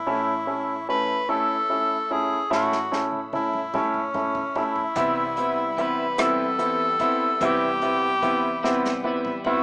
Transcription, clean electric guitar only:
4.96 C3 E3 G3 B3 E4
5.36 G3 B3 E4
5.77 E3 G3 B3 E4
6.18 C3 E3 G3 B3 E4
6.59 E3 G3 B3 E4
6.99 G3 B3 E4
7.40 C3 E3 G3 B3 E4
7.82 G3 B3 E4
8.22 E3 G3 B3 E4
8.63 C3 E3 G3 B3 E4
9.04 E3 G3 B3 E4
9.44 G3 B3 E4

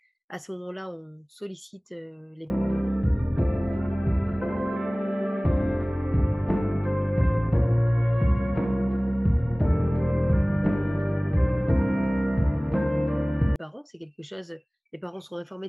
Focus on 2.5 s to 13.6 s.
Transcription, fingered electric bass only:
Already playing: C2
3.03 E1
3.38 F1
5.45 F1
6.14 G1
6.48 G1
7.18 A1
7.52 A#1
8.22 C2
8.57 C2
9.25 D#1
9.61 E1
10.30 G1
10.64 G1
11.33 B1
11.68 C2
12.37 D2
12.72 D2
13.41 C#2

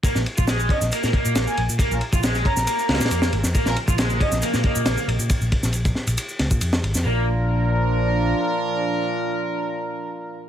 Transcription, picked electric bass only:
0.03 muted picked electric bass stroke
0.16 A#1
0.38 A#1
0.82 A#1
0.92 muted picked electric bass stroke
1.04 A#2
1.25 A#2
1.36 A#1
1.58 A#1
1.69 A#2
1.79 muted picked electric bass stroke
1.91 A#1
2.13 A#1
2.57 A#1
2.89 C#2
3.00 A#2
3.11 F2
3.33 G#1
3.44 F2
3.55 muted picked electric bass stroke
3.66 A#1
3.88 A#1
4.32 A#1
4.42 muted picked electric bass stroke
4.54 A#2
4.76 A#2
4.86 A#1
5.08 A#1
5.19 A#2
5.41 A#1
5.63 A#1
6.07 A#1
6.40 C#2
6.51 A#2
6.61 F2
6.83 G#1
6.94 F2
7.05 A#1

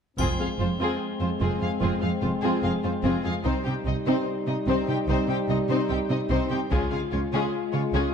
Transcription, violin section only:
0.20 C4 G#4
0.40 G#4 F5
0.60 F4 C5
0.81 C4 G#4
1.21 F4 C5
1.40 C4 G#4
1.62 G#4 F5
1.81 C4 G#4
2.01 G#4 F5
2.21 F4 C5
2.42 C4 G#4
2.63 G#4 F5
2.84 F4 C5
3.03 C4 G#4
3.24 G#4 F5
3.44 C4 C5
3.65 G4 G5
3.86 D#4 D#5
4.05 C4 C5
4.47 D#4 D#5
4.68 C4 C5
4.89 G4 G5
5.09 C4 C5
5.29 G4 G5
5.49 D#4 D#5
5.69 C4 C5
5.89 G4 G5
6.10 D#4 D#5
6.30 C4 C5
6.50 G4 G5
6.71 C#4 G#4
6.91 G#4 F5
7.11 F4 C#5
7.32 C#4 G#4
7.73 F4 C#5
7.94 C#4 G#4

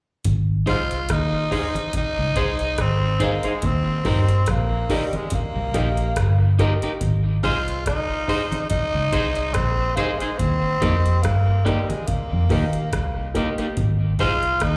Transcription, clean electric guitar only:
0.66 D#4 G#4 C5
1.51 D#4 G#4 C5
1.75 muted clean electric guitar stroke
2.36 D#4 G#4 C5
3.20 D#4 G#4 C5
3.44 D#4 G#4 C5
4.05 D#4 G4 A#4
4.90 D#4 G4 A#4
5.13 muted clean electric guitar stroke
5.74 D#4 G4 A#4
6.59 D#4 G4 A#4
6.83 D#4 G4 A#4
7.43 D#4 G#4 C5
8.28 D#4 G#4 C5
8.52 muted clean electric guitar stroke
9.12 D#4 G#4 C5
9.97 D#4 G#4 C5
10.21 D#4 G#4 C5
10.81 A#3 D#4 G4
11.65 A#3 D#4 G4
11.89 muted clean electric guitar stroke
12.50 A#3 D#4 G4
13.35 A#3 D#4 G4
13.58 A#3 D#4 G4
14.19 D#4 G#4 C5

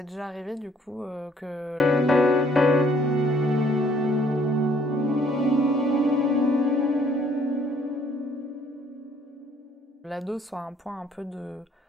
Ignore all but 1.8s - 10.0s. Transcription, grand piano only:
Already playing: C#4 D4 F#4 B4
2.08 C#4 D4 F#4 B4
2.55 C#4 D4 F#4 B4

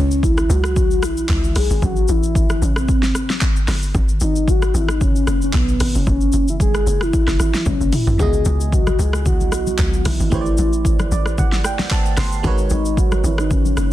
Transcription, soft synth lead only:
Already playing: C#4
0.24 E4
0.51 F#4
1.04 E4
1.57 G#4
1.84 F#4
2.10 E4
2.64 C#4
2.78 C4
4.23 D#4
4.50 F#4
4.76 E4
4.91 D#4
5.03 C#4
5.44 C#4
5.56 B3
5.97 C#4
6.08 C#4
6.50 E4
6.62 G#4
7.03 E4
7.41 E4
7.68 C#4
7.94 E4
8.20 G#4
8.47 G#4
8.74 F#4
9.00 G#4
9.27 F#4
9.54 F#4
10.07 E4
12.72 D#4
12.99 F#4
13.26 E4
13.40 D#4
13.52 C#4

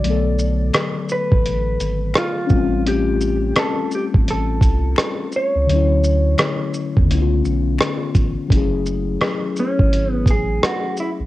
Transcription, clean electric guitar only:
Already playing: D5
1.12 B4
2.18 F4
2.88 G4
3.59 A4
3.95 G4
4.30 A4
5.36 C#5
9.60 C#4
10.13 B3
10.31 G#4
10.65 F#4
11.00 E4

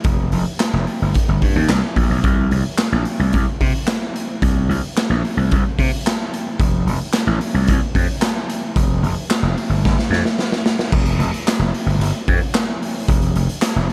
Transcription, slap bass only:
0.05 F1
0.32 F1
0.73 F1
1.02 G1
1.29 G1
1.42 G2
1.56 D#2
1.69 C2
1.96 A#1
2.10 B1
2.24 C2
2.51 C2
2.92 A#1
3.19 C2
3.34 C2
3.61 C3
4.42 C2
4.69 C2
5.10 A#1
5.37 C2
5.52 C2
5.79 C3
6.60 F1
6.86 F1
7.27 A1
7.54 C2
7.69 C2
7.95 F2
8.76 F1
9.02 F1
9.43 F1
9.69 G1
9.85 G1
10.10 F2
10.92 F1
11.18 F1
11.59 F1
11.86 G1
11.99 G1
12.28 F2
13.08 F1
13.36 F1
13.76 F1

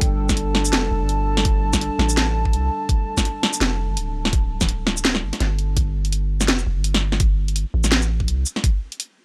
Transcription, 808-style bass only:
0.02 G1
0.73 F1
0.91 F1
1.01 G1
1.99 A1
2.53 C2
3.61 F1
3.89 G1
3.97 D1
5.23 G1
5.41 G1
5.77 G1
6.48 F1
6.67 F1
6.76 G1
7.74 A1
8.28 C2

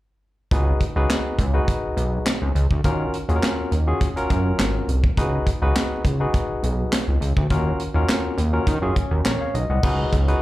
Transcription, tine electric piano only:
0.51 D#4 F#4 G#4 B4
0.96 D#4 F#4 G#4 B4
1.54 D#4 F#4 G#4 B4
2.84 C#4 F4 F#4 A#4
3.29 C#4 F4 F#4 G#4
3.36 A#4
3.87 C#4 F4 F#4 G#4
4.16 C#4 F4 F#4 A#4
5.17 D#4 F#4 G#4 B4
5.62 D#4 F#4 G#4 B4
6.20 D#4 F#4 G#4 B4
7.50 C#4 F4 F#4 A#4
7.95 C#4 F4 F#4 A#4
8.53 C#4 F4 F#4 A#4
8.82 C#4 F4 F#4 G#4
9.11 F#4 A#4
9.25 A#4 C#5
9.41 C#5 F5
9.55 D#5
9.70 D#5 F#5
9.83 D#4 F#4 G#4 B4
10.28 D#4 F#4 G#4 B4

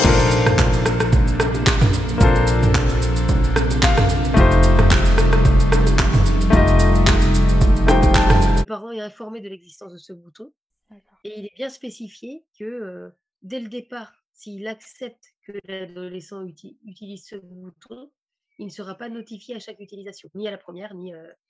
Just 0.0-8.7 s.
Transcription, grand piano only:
Already playing: D#4 C5
0.02 A#3 D4 F4
0.07 A4 A#4
0.15 C5
2.18 A#3 C4 F4
2.23 D4 A4 C5
3.83 F5
4.34 A3 D#4 F4
4.39 G4 C5
6.50 A3 D#4 F4
6.55 G4 D#5
7.87 A3 D#4 F4 G4 C5 G5
8.16 A5

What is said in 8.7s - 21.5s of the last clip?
parent est informé de l'existence de ce bouton. Et il est bien spécifié que dès le départ, s'il accepte que l'adolescent utilise ce bouton, il ne sera pas notifié à chaque utilisation, ni à la première, ni euh,